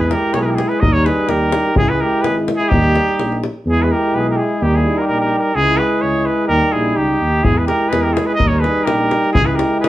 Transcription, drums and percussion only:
0.11 davul high medium
0.34 davul high medium
0.58 davul high medium
0.71 davul high soft
0.83 davul low medium
1.06 davul high medium
1.29 davul high medium
1.52 davul high medium
1.66 davul high soft
1.76 davul low loud
2.24 davul high medium
2.48 davul high medium
2.61 davul high soft
2.72 davul low medium
2.84 davul high soft
2.96 davul high medium
3.09 davul high soft
3.19 davul high medium
3.32 davul high soft
3.44 davul high medium
7.45 davul low medium
7.68 davul high medium
7.93 davul high medium
8.17 davul high medium
8.30 davul high soft
8.40 davul low medium
8.64 davul high medium
8.87 davul high medium
9.11 davul high medium
9.24 davul high soft
9.35 davul low medium
9.59 davul high medium
9.84 davul high medium

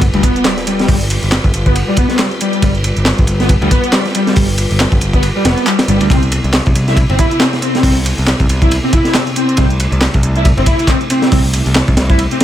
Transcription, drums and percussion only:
0.01 kick loud
0.01 closed hi-hat soft
0.01 ride medium
0.13 ride soft
0.23 kick loud
0.23 closed hi-hat medium
0.23 ride medium
0.36 closed hi-hat soft
0.45 snare loud
0.45 clap loud
0.45 closed hi-hat soft
0.45 ride loud
0.57 snare soft
0.57 closed hi-hat soft
0.67 closed hi-hat medium
0.67 ride medium
0.79 snare soft
0.79 closed hi-hat soft
0.88 kick loud
0.88 closed hi-hat soft
0.88 open hi-hat medium
1.01 closed hi-hat soft
1.10 closed hi-hat medium
1.10 ride medium
1.23 closed hi-hat soft
1.32 snare loud
1.32 clap loud
1.32 closed hi-hat soft
1.32 ride medium
1.44 kick medium
1.44 closed hi-hat soft
1.54 closed hi-hat medium
1.54 ride medium
1.66 kick medium
1.66 closed hi-hat soft
1.76 closed hi-hat soft
1.76 ride medium
1.97 kick medium
1.97 closed hi-hat medium
1.97 ride medium
2.09 snare soft
2.09 closed hi-hat soft
2.19 snare loud
2.19 clap loud
2.19 closed hi-hat soft
2.19 ride medium
2.31 closed hi-hat soft
2.41 closed hi-hat medium
2.41 ride medium
2.53 closed hi-hat soft
2.62 kick loud
2.62 closed hi-hat soft
2.62 ride medium
2.75 closed hi-hat soft
2.84 closed hi-hat medium
2.84 ride medium
2.97 closed hi-hat soft
3.05 snare loud
3.05 clap loud
3.05 closed hi-hat soft
3.05 ride loud
3.18 kick loud
3.18 closed hi-hat soft
3.27 closed hi-hat medium
3.27 ride medium
3.40 snare soft
3.40 closed hi-hat soft
3.49 kick loud
3.49 closed hi-hat soft
3.49 ride medium
3.62 ride soft
3.71 kick medium
3.71 closed hi-hat medium
3.71 ride medium
3.84 closed hi-hat soft
3.92 snare loud
3.92 clap loud
3.92 closed hi-hat soft
3.92 ride medium
4.05 snare soft
4.05 closed hi-hat soft
4.15 closed hi-hat medium
4.15 ride medium
4.27 snare soft
4.27 closed hi-hat soft
4.36 kick loud
4.36 closed hi-hat soft
4.36 open hi-hat medium
4.49 closed hi-hat soft
4.58 closed hi-hat medium
4.58 ride medium
4.71 closed hi-hat soft
4.80 snare loud
4.80 clap loud
4.80 closed hi-hat soft
4.80 ride medium
4.92 kick loud
4.92 closed hi-hat soft
5.01 closed hi-hat medium
5.01 ride medium
5.13 kick medium
5.13 closed hi-hat soft
5.23 closed hi-hat soft
5.23 ride medium
5.45 snare loud
5.45 closed hi-hat medium
5.45 ride medium
5.57 closed hi-hat soft
5.67 clap loud
5.67 closed hi-hat soft
5.67 ride medium
5.79 snare loud
5.79 closed hi-hat soft
5.79 ride medium
5.88 closed hi-hat medium
6.01 closed hi-hat soft
6.01 ride medium
6.10 kick loud
6.10 closed hi-hat soft
6.10 ride medium
6.23 closed hi-hat soft
6.32 closed hi-hat medium
6.32 ride medium
6.44 closed hi-hat soft
6.53 snare loud
6.53 clap loud
6.53 closed hi-hat soft
6.53 ride medium
6.66 kick loud
6.66 closed hi-hat soft
6.75 closed hi-hat medium
6.75 ride medium
6.88 snare soft
6.88 closed hi-hat soft
6.97 kick loud
6.97 closed hi-hat soft
6.97 ride medium
7.09 ride soft
7.19 kick loud
7.19 closed hi-hat medium
7.19 ride medium
7.31 closed hi-hat soft
7.40 snare loud
7.40 clap loud
7.40 closed hi-hat soft
7.40 ride medium
7.53 snare soft
7.53 closed hi-hat soft
7.62 closed hi-hat medium
7.62 ride medium
7.75 snare soft
7.75 closed hi-hat soft
7.83 kick loud
7.83 closed hi-hat soft
7.83 open hi-hat medium
7.97 closed hi-hat soft
8.06 closed hi-hat medium
8.06 ride medium
8.18 closed hi-hat soft
8.27 snare loud
8.27 clap loud
8.27 closed hi-hat soft
8.27 ride loud
8.40 kick loud
8.40 closed hi-hat soft
8.49 closed hi-hat medium
8.49 ride medium
8.62 kick medium
8.62 closed hi-hat soft
8.71 closed hi-hat soft
8.71 ride loud
8.93 kick medium
8.93 closed hi-hat medium
8.93 ride medium
9.05 snare soft
9.05 closed hi-hat soft
9.14 snare loud
9.14 clap loud
9.14 closed hi-hat soft
9.14 ride loud
9.27 closed hi-hat soft
9.36 closed hi-hat medium
9.36 ride medium
9.49 closed hi-hat soft
9.57 kick loud
9.57 closed hi-hat soft
9.57 ride medium
9.70 closed hi-hat soft
9.80 closed hi-hat medium
9.80 ride medium
9.92 closed hi-hat soft
10.01 snare loud
10.01 clap loud
10.01 closed hi-hat soft
10.01 ride medium
10.14 kick loud
10.14 closed hi-hat soft
10.23 closed hi-hat medium
10.36 closed hi-hat soft
10.45 kick loud
10.45 closed hi-hat soft
10.45 ride medium
10.57 ride soft
10.66 kick medium
10.66 closed hi-hat medium
10.66 ride medium
10.79 closed hi-hat soft
10.79 ride soft
10.87 kick medium
10.87 clap loud
10.87 closed hi-hat soft
10.87 ride medium
11.01 closed hi-hat soft
11.10 closed hi-hat medium
11.10 ride medium
11.22 snare medium
11.22 closed hi-hat soft
11.32 kick loud
11.32 closed hi-hat soft
11.32 open hi-hat medium
11.44 closed hi-hat soft
11.53 closed hi-hat medium
11.53 ride medium
11.66 closed hi-hat soft
11.74 snare loud
11.74 clap loud
11.74 closed hi-hat soft
11.74 ride medium
11.88 kick loud
11.88 closed hi-hat soft
11.97 snare loud
11.97 closed hi-hat medium
11.97 ride medium
12.10 kick loud
12.10 closed hi-hat soft
12.19 closed hi-hat soft
12.19 ride medium
12.31 closed hi-hat soft
12.40 closed hi-hat medium
12.40 ride medium

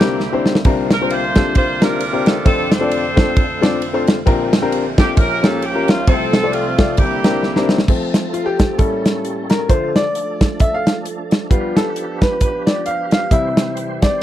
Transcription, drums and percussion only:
0.01 snare loud
0.01 ride medium
0.20 snare medium
0.46 snare medium
0.55 snare loud
0.64 kick loud
0.64 ride medium
0.91 snare loud
0.91 ride medium
1.10 ride medium
1.35 kick medium
1.35 snare loud
1.35 ride medium
1.55 kick loud
1.55 ride medium
1.82 snare loud
1.82 ride medium
2.00 ride medium
2.26 snare loud
2.26 ride medium
2.46 kick loud
2.46 ride medium
2.72 snare loud
2.72 ride medium
2.91 ride medium
3.17 kick loud
3.17 snare loud
3.17 ride medium
3.36 kick loud
3.36 ride medium
3.63 snare loud
3.63 ride medium
3.82 ride medium
4.07 snare loud
4.07 ride medium
4.27 kick loud
4.27 ride medium
4.53 snare loud
4.53 ride medium
4.72 ride medium
4.98 kick loud
4.98 snare loud
4.98 ride medium
5.17 kick loud
5.17 ride medium
5.44 snare loud
5.44 ride medium
5.62 ride medium
5.88 snare loud
5.88 ride medium
6.07 kick loud
6.07 ride medium
6.33 snare loud
6.33 ride medium
6.53 ride medium
6.78 kick loud
6.78 snare loud
6.78 ride medium
6.97 kick loud
6.97 ride medium
7.24 snare loud
7.24 ride medium
7.43 snare medium
7.56 snare medium
7.69 snare medium
7.78 snare loud
7.88 kick loud
7.88 crash medium
8.14 snare loud
8.14 closed hi-hat medium
8.34 closed hi-hat medium
8.59 kick medium
8.59 snare loud
8.59 closed hi-hat medium
8.79 kick loud
8.79 closed hi-hat medium
9.06 snare loud
9.06 closed hi-hat medium
9.25 closed hi-hat medium
9.50 snare medium
9.50 closed hi-hat medium
9.69 kick loud
9.69 closed hi-hat medium
9.96 snare loud
9.96 closed hi-hat medium
10.15 closed hi-hat medium
10.41 kick medium
10.41 snare loud
10.41 closed hi-hat medium
10.60 kick loud
10.60 closed hi-hat medium
10.87 snare loud
10.87 closed hi-hat medium
11.05 closed hi-hat medium
11.31 snare loud
11.31 closed hi-hat medium
11.51 kick loud
11.51 closed hi-hat medium
11.77 snare loud
11.77 closed hi-hat medium
11.96 closed hi-hat medium
12.21 kick medium
12.21 snare loud
12.21 closed hi-hat medium
12.41 kick loud
12.41 closed hi-hat medium
12.67 snare loud
12.67 closed hi-hat medium
12.86 closed hi-hat medium
13.11 snare loud
13.11 closed hi-hat medium
13.31 kick loud
13.31 closed hi-hat medium
13.57 snare loud
13.57 closed hi-hat medium
13.77 closed hi-hat medium
14.02 kick medium
14.02 snare loud
14.02 closed hi-hat medium

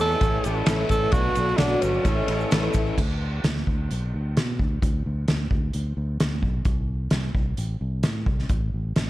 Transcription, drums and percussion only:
0.12 shaker soft
0.21 kick loud
0.21 ride medium
0.21 shaker medium
0.44 ride medium
0.44 shaker medium
0.66 snare loud
0.66 ride loud
0.66 shaker medium
0.89 kick medium
0.89 ride medium
0.89 shaker medium
1.12 kick loud
1.12 ride loud
1.12 shaker medium
1.35 ride medium
1.35 shaker medium
1.48 shaker soft
1.58 snare loud
1.58 ride loud
1.58 shaker medium
1.82 ride medium
1.82 shaker medium
1.93 shaker soft
2.05 kick medium
2.05 ride medium
2.05 shaker medium
2.28 ride medium
2.40 shaker soft
2.51 snare loud
2.51 ride loud
2.51 shaker medium
2.73 kick medium
2.73 ride medium
2.73 shaker loud
2.86 shaker soft
2.98 kick loud
2.98 crash medium
3.44 snare loud
3.44 closed hi-hat medium
3.57 snare soft
3.67 kick medium
3.91 closed hi-hat soft
4.37 snare loud
4.37 closed hi-hat medium
4.59 kick medium
4.82 kick medium
4.82 closed hi-hat medium
5.28 snare loud
5.28 closed hi-hat medium
5.51 kick medium
5.74 closed hi-hat soft
6.20 snare loud
6.20 closed hi-hat medium
6.43 kick medium
6.65 kick loud
6.65 closed hi-hat medium
7.10 snare loud
7.10 closed hi-hat medium
7.35 kick medium
7.57 closed hi-hat soft
8.03 snare loud
8.03 closed hi-hat medium
8.26 kick medium
8.39 snare soft
8.49 kick loud
8.49 closed hi-hat medium
8.96 snare loud
8.96 closed hi-hat medium

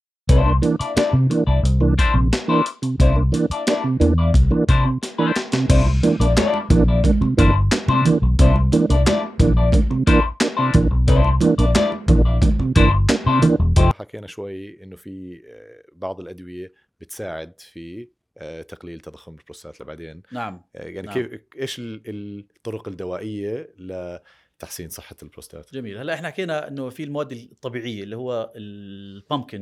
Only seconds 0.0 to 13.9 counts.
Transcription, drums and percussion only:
0.29 kick loud
0.29 closed hi-hat medium
0.63 closed hi-hat medium
0.81 closed hi-hat medium
0.97 snare loud
0.97 closed hi-hat medium
1.31 closed hi-hat medium
1.65 closed hi-hat medium
1.99 kick medium
1.99 closed hi-hat medium
2.33 snare loud
2.33 closed hi-hat medium
2.66 closed hi-hat medium
2.83 closed hi-hat soft
3.00 kick medium
3.00 closed hi-hat medium
3.34 closed hi-hat medium
3.51 closed hi-hat medium
3.67 snare loud
3.67 closed hi-hat medium
4.01 closed hi-hat medium
4.34 kick medium
4.34 closed hi-hat medium
4.69 kick medium
4.69 closed hi-hat medium
5.03 snare medium
5.03 closed hi-hat medium
5.36 snare medium
5.36 closed hi-hat medium
5.52 snare medium
5.52 closed hi-hat medium
5.70 kick loud
5.70 closed hi-hat medium
5.70 crash medium
5.70 muted conga soft
5.86 muted conga soft
6.03 closed hi-hat medium
6.03 high conga medium
6.21 closed hi-hat medium
6.37 snare loud
6.37 clap medium
6.37 closed hi-hat loud
6.37 muted conga soft
6.37 high conga medium
6.54 muted conga soft
6.70 kick loud
6.70 closed hi-hat medium
6.70 low conga medium
7.04 kick medium
7.04 closed hi-hat medium
7.04 muted conga soft
7.04 high conga medium
7.04 low conga medium
7.22 muted conga soft
7.39 kick medium
7.39 closed hi-hat medium
7.72 snare loud
7.72 clap loud
7.72 closed hi-hat medium
7.72 muted conga soft
7.88 muted conga soft
8.05 closed hi-hat medium
8.05 low conga medium
8.39 kick loud
8.39 closed hi-hat medium
8.39 muted conga soft
8.56 muted conga soft
8.72 closed hi-hat medium
8.72 high conga medium
8.90 closed hi-hat medium
9.06 snare loud
9.06 clap medium
9.06 closed hi-hat medium
9.06 muted conga soft
9.06 high conga medium
9.40 kick medium
9.40 closed hi-hat medium
9.40 low conga medium
9.72 kick medium
9.72 closed hi-hat medium
9.72 muted conga soft
9.72 high conga medium
9.72 low conga medium
9.91 muted conga soft
10.07 kick medium
10.07 closed hi-hat medium
10.41 snare loud
10.41 clap loud
10.41 closed hi-hat medium
10.74 kick medium
10.74 closed hi-hat medium
10.74 low conga medium
11.08 kick loud
11.08 closed hi-hat medium
11.08 muted conga soft
11.24 muted conga soft
11.41 closed hi-hat medium
11.41 high conga medium
11.59 closed hi-hat medium
11.75 snare loud
11.75 clap loud
11.75 closed hi-hat medium
11.75 muted conga soft
11.75 high conga medium
11.92 muted conga soft
12.08 kick loud
12.08 closed hi-hat medium
12.08 low conga medium
12.42 kick loud
12.42 closed hi-hat medium
12.42 muted conga soft
12.42 high conga medium
12.42 low conga medium
12.59 muted conga soft
12.76 kick medium
12.76 closed hi-hat medium
13.09 snare loud
13.09 clap loud
13.09 closed hi-hat medium
13.09 muted conga soft
13.42 closed hi-hat medium
13.42 low conga loud
13.76 kick medium
13.76 closed hi-hat medium
13.76 muted conga soft

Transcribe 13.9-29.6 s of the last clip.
حكينا شوي إنه في آه، بعض الأدوية بتساعد في تقليل تضخم البروستات لبعدين. نعم. آه، يعني نعم. كيف إيش ال- الطرق الدوائية لتحسين صحة البروستات؟ جميل. هلا إحنا حكينا إنه في المواد الطبيعية اللي هو ال pumpkin